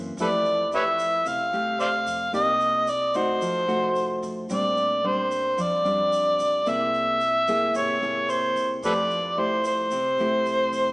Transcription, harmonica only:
0.21 0.28 A4 medium
0.21 0.29 B4 medium
0.21 0.70 D5 medium
0.75 0.83 B4 medium
0.75 0.83 C#5 medium
0.75 1.29 E5 medium
1.27 1.80 F5 medium
1.80 1.89 C5 medium
1.80 1.87 D5 medium
1.80 2.30 F5 loud
2.35 2.91 D#5 loud
2.89 3.18 D5 medium
3.16 4.23 C5 medium
4.52 5.09 D5 medium
5.07 5.63 C5 medium
5.62 6.70 D5 medium
6.69 7.76 E5 loud
7.77 8.32 C#5 medium
8.31 8.70 C5 medium
8.85 8.92 A4 medium
8.85 8.93 B4 medium
8.85 9.41 D5 loud
9.39 9.65 C5 medium
9.67 10.93 C5 medium

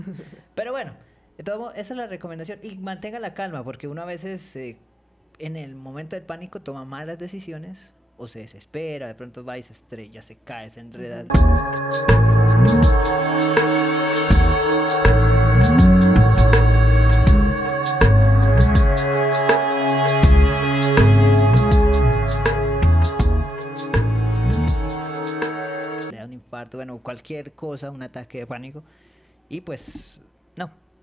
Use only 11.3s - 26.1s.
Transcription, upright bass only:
11.34 11.54 D#2 loud
12.08 12.67 A1 medium
12.67 12.81 D#2 loud
14.30 14.50 D#2 medium
15.05 15.64 A1 medium
15.64 15.79 D#2 loud
15.79 16.12 F#2 medium
16.16 16.35 A1 loud
16.37 17.24 A1 medium
17.27 17.46 C#2 medium
18.01 18.60 G#1 medium
18.60 18.73 C#2 loud
20.23 20.42 C#2 loud
20.98 21.56 G#1 medium
21.56 22.08 C#2 loud
22.08 22.80 G#1 medium
22.82 23.02 E2 medium
23.19 23.39 D#2 loud
23.94 24.52 A1 medium
24.52 24.66 D#2 loud

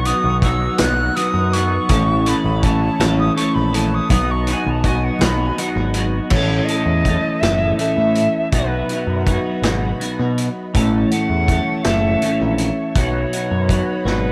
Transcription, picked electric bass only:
0.00 0.12 B1 medium
0.24 0.67 B1 medium
0.80 1.09 B1 loud
1.34 1.77 F#2 medium
1.89 2.32 A1 medium
2.44 2.88 A1 loud
3.00 3.29 A1 medium
3.56 3.99 A#1 medium
4.10 4.53 B1 loud
4.66 5.09 B1 loud
5.21 5.50 B1 medium
5.76 6.19 G#1 medium
6.30 6.60 A1 medium
6.86 7.15 E2 medium
7.42 7.71 F#1 loud
7.98 8.27 A2 medium
8.52 8.82 B1 medium
9.07 9.37 F#2 medium
9.62 9.92 G#1 loud
10.19 10.48 B2 medium
10.75 11.04 A1 medium
11.30 11.59 E2 medium
11.86 12.14 F#1 loud
12.41 12.70 A#1 medium
12.95 13.24 B1 medium
13.51 13.80 F#2 medium
14.05 14.31 G#1 loud

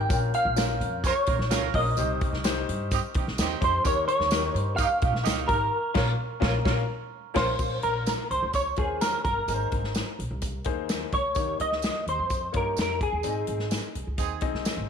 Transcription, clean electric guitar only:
0.00 0.30 G5 loud
0.35 1.06 F5 loud
1.07 1.75 C#5 medium
1.75 2.64 D#5 medium
3.64 3.86 C5 medium
3.87 4.07 C#5 medium
4.08 4.59 C#5 loud
4.59 4.76 C5 loud
4.76 5.47 F5 loud
5.48 6.38 A#4 medium
7.36 7.83 C5 loud
7.83 8.31 A#4 medium
8.31 8.54 C5 medium
8.55 8.79 C#5 medium
8.79 9.02 G#4 medium
9.01 9.23 A#4 medium
9.24 10.15 A#4 medium
11.14 11.61 C#5 medium
11.61 12.08 D#5 medium
12.09 12.52 C5 medium
12.57 12.79 A#4 medium
12.81 13.01 A#4 medium
13.03 14.89 G#4 medium

